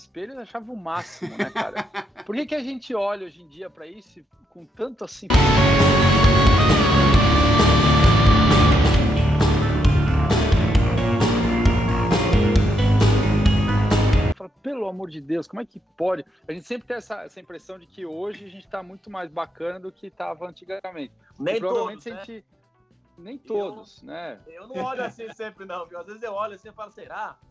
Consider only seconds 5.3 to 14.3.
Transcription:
5.34 5.54 F#1 loud
5.34 6.00 F#2 medium
5.34 6.00 C#3 loud
5.34 6.01 F#3 medium
5.34 6.02 A3 loud
5.34 6.01 C#4 medium
5.34 6.00 F#4 loud
5.34 5.57 A4 loud
5.34 kick loud
5.34 crash loud
5.57 5.77 F#1 medium
5.57 6.20 C#5 loud
5.57 open hi-hat medium
5.79 5.99 F#1 medium
5.79 snare loud
5.79 open hi-hat medium
6.01 6.22 F#1 medium
6.01 7.14 F#2 medium
6.01 7.14 C#3 medium
6.01 7.13 F#3 medium
6.01 7.16 A3 medium
6.01 7.13 C#4 medium
6.01 7.13 F#4 medium
6.01 open hi-hat medium
6.14 snare soft
6.24 6.44 F#1 medium
6.24 6.59 C#5 loud
6.24 kick loud
6.24 open hi-hat medium
6.47 6.66 F#1 loud
6.47 kick medium
6.47 open hi-hat medium
6.58 6.70 D#5 loud
6.58 snare soft
6.69 6.89 C#2 loud
6.69 7.13 F#2 medium
6.69 7.14 C#3 medium
6.69 7.14 F#3 medium
6.69 7.14 C#5 loud
6.69 snare loud
6.69 open hi-hat medium
6.91 7.16 C#2 medium
6.91 open hi-hat medium
7.14 7.53 D1 loud
7.14 7.81 D2 medium
7.14 7.81 A2 medium
7.14 7.81 D3 loud
7.14 7.81 A3 loud
7.14 7.80 F4 loud
7.14 8.68 D5 loud
7.14 kick loud
7.14 open hi-hat medium
7.36 open hi-hat medium
7.58 7.79 D1 loud
7.58 snare loud
7.58 open hi-hat medium
7.81 8.01 D1 medium
7.81 8.94 D2 medium
7.81 8.94 A2 medium
7.81 8.93 D3 medium
7.81 8.93 A3 medium
7.81 8.93 F4 medium
7.81 open hi-hat medium
7.94 snare soft
8.04 8.24 A1 medium
8.04 kick loud
8.04 snare medium
8.27 8.46 D1 medium
8.27 kick medium
8.49 8.69 G1 medium
8.49 8.93 D2 medium
8.49 8.94 A2 medium
8.49 8.94 D3 medium
8.49 snare medium
8.61 mid tom medium
8.72 8.91 D1 medium
8.72 floor tom loud
8.85 snare medium
8.94 9.11 D1 medium
8.94 10.07 D2 medium
8.94 kick medium
8.94 open hi-hat medium
9.17 9.33 D1 medium
9.17 10.05 D3 medium
9.17 open hi-hat soft
9.39 9.56 D1 medium
9.39 10.51 A2 medium
9.39 snare loud
9.39 open hi-hat medium
9.62 9.79 D1 medium
9.62 10.29 A3 medium
9.62 open hi-hat soft
9.85 10.01 D1 medium
9.85 10.75 F4 medium
9.85 kick medium
9.85 open hi-hat medium
10.06 10.23 D1 medium
10.06 10.75 D3 medium
10.06 open hi-hat soft
10.30 10.46 D1 medium
10.30 10.75 A3 medium
10.30 snare loud
10.30 open hi-hat medium
10.52 10.69 A1 medium
10.52 10.75 A2 medium
10.52 kick medium
10.52 open hi-hat soft
10.75 10.91 A#1 medium
10.75 11.88 A#2 medium
10.75 kick loud
10.75 open hi-hat medium
10.97 11.14 A#2 medium
10.97 11.87 C#4 medium
10.97 open hi-hat soft
11.20 11.37 A#1 medium
11.20 12.32 A#3 medium
11.20 snare loud
11.20 open hi-hat medium
11.43 11.59 A#1 medium
11.43 12.09 F4 medium
11.43 open hi-hat soft
11.66 11.82 A#1 medium
11.66 12.56 A#4 medium
11.66 kick medium
11.66 open hi-hat medium
11.88 12.04 A#1 medium
11.88 12.56 C#4 medium
11.88 open hi-hat soft
12.11 12.27 A#1 medium
12.11 12.56 F4 medium
12.11 snare medium
12.11 open hi-hat medium
12.33 12.49 G#2 medium
12.33 12.56 A#3 medium
12.33 kick medium
12.33 open hi-hat soft
12.55 12.72 G#1 medium
12.55 13.68 G#2 medium
12.55 kick medium
12.55 open hi-hat medium
12.78 12.95 G#1 medium
12.78 13.67 B3 medium
12.78 open hi-hat soft
13.00 13.18 G#1 medium
13.00 14.12 G#3 medium
13.00 snare loud
13.00 open hi-hat medium
13.23 13.40 G#1 medium
13.23 13.90 D#4 medium
13.23 open hi-hat soft
13.45 13.62 G#1 medium
13.45 14.32 G#4 medium
13.45 kick medium
13.45 open hi-hat medium
13.68 13.85 G#1 medium
13.68 14.32 B3 medium
13.68 open hi-hat soft
13.90 14.08 G#1 medium
13.90 14.32 D#4 medium
13.90 snare loud
13.90 open hi-hat medium
14.13 14.30 D#1 medium
14.13 14.32 G#3 medium
14.13 kick medium
14.13 open hi-hat soft

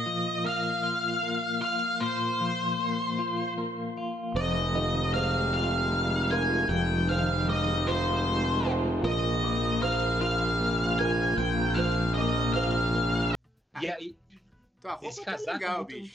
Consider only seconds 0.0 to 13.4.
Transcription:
0.00 1.62 A#2 medium
0.00 0.83 F4 soft
0.00 0.46 D#5 medium
0.06 2.40 F3 soft
0.44 1.22 A#3 soft
0.44 1.61 F5 medium
0.83 1.60 F4 soft
1.23 2.78 A#3 soft
1.61 3.17 F4 medium
1.61 2.02 F5 medium
2.00 3.97 A#2 medium
2.00 3.53 C5 medium
2.40 4.36 F3 soft
2.79 3.56 A#3 soft
3.19 3.96 F4 soft
3.58 4.36 A#3 soft
3.97 4.36 F4 medium
4.35 6.66 F1 medium
4.35 6.32 F2 soft
4.35 13.35 C3 soft
4.35 13.35 F3 soft
4.35 9.01 G#3 soft
4.35 9.01 D#4 medium
4.35 4.75 C5 medium
4.35 5.13 D#5 medium
4.75 6.71 D#3 soft
4.75 5.14 D#5 medium
5.14 5.91 G#3 soft
5.14 5.93 C5 soft
5.14 5.53 F5 medium
5.54 6.32 F4 soft
5.54 6.34 F5 medium
5.92 7.47 G#3 soft
6.31 7.87 F4 medium
6.31 7.10 A#4 medium
6.31 6.69 G#5 medium
6.69 9.00 F1 medium
6.69 8.66 F2 medium
6.69 7.06 G5 medium
7.09 9.05 D#3 soft
7.09 7.49 C5 medium
7.09 7.46 F5 medium
7.48 8.25 G#3 soft
7.48 7.89 D#5 medium
7.48 7.88 D6 medium
7.87 8.65 F4 soft
7.87 8.71 C5 medium
7.87 8.64 C5 medium
8.26 9.05 G#3 soft
8.65 10.21 F4 medium
8.65 9.05 C5 medium
9.03 11.34 A#1 medium
9.03 11.00 A#2 medium
9.03 13.35 A#3 soft
9.03 13.35 F4 medium
9.03 9.44 A#4 medium
9.03 9.82 D#5 medium
9.43 11.76 F3 soft
9.43 9.83 D6 medium
9.82 10.59 A#3 soft
9.82 10.61 C5 medium
9.82 10.19 F5 medium
10.21 10.99 F4 medium
10.21 11.02 F5 medium
10.60 12.15 A#3 soft
10.99 12.55 F4 medium
10.99 11.78 A#4 medium
10.99 11.37 G#5 medium
11.38 13.35 A#1 medium
11.38 13.33 A#2 medium
11.38 11.78 G5 medium
11.74 13.35 F3 soft
11.74 12.17 C5 medium
11.74 12.12 F5 medium
12.14 12.94 A#3 medium
12.14 12.53 D#5 medium
12.14 12.56 D6 medium
12.54 13.33 F4 medium
12.54 13.33 C5 medium
12.54 13.35 F5 medium
12.95 13.35 A#3 soft

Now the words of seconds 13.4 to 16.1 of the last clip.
Ah, e aí. Tua roupa esse tá legal, bicho.